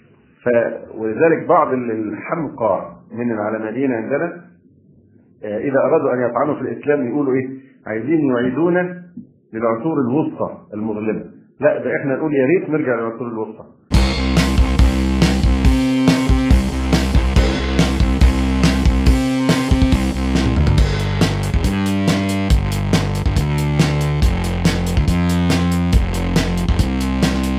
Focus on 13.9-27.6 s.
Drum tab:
CC |x---------------|----------------|x---------------|----------------|
HH |----o---o---o---|o---o---o---o---|----o---o---o---|o---o---o-------|
SD |----o-------o---|----o-------o---|----o-------o---|----o-------o---|
T1 |----------------|----------------|----------------|-------------o--|
T2 |----------------|----------------|----------------|--------------o-|
FT |----------------|----------------|----------------|---------------o|
BD |o-----o-o-----o-|o-----o-o-----o-|o-----o-o-----o-|o-----ooo-------|

CC |x---------------|----------------|----------------|----------------|
HH |--x-x-x-x-x-x-x-|x-x-x-x-x-x-x-x-|x-x-x-x-x-x-x-x-|x-x-x-x-x-x-x-x-|
SD |----o-------o---|----o-------o---|----o-------o---|----o-------oo--|
T1 |----------------|----------------|----------------|----------------|
T2 |----------------|----------------|----------------|----------------|
FT |----------------|----------------|----------------|----------------|
BD |o------oo-------|o------oo-------|o------oo-------|o------oo-------|